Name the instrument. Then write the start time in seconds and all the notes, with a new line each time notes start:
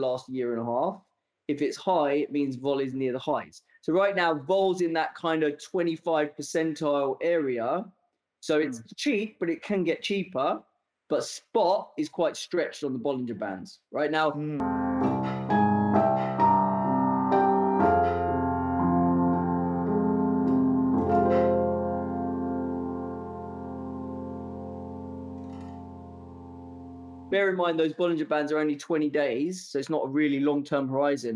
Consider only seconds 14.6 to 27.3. felt piano
Already playing: F2 C3 G#3 C4
15.01 C2
15.49 G#2 G#5
15.93 C2 E5 G5
16.38 G2 A#5
16.84 C3
17.31 G3 G5
17.79 F2 G#4 F5
18.28 C3
18.79 F3
19.33 C4
19.87 G#3
20.46 C3
20.94 F2
20.99 C3
21.06 G#3 F5
21.12 F4
21.19 G4
21.25 C5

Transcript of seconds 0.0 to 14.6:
last year and a half. If it's high, it means vol is near the highs. So right now, vol's in that kind of 25 percentile area. So it's mm. cheap, but it can get cheaper. But spot is quite stretched on the Bollinger Bands. Right now, mm.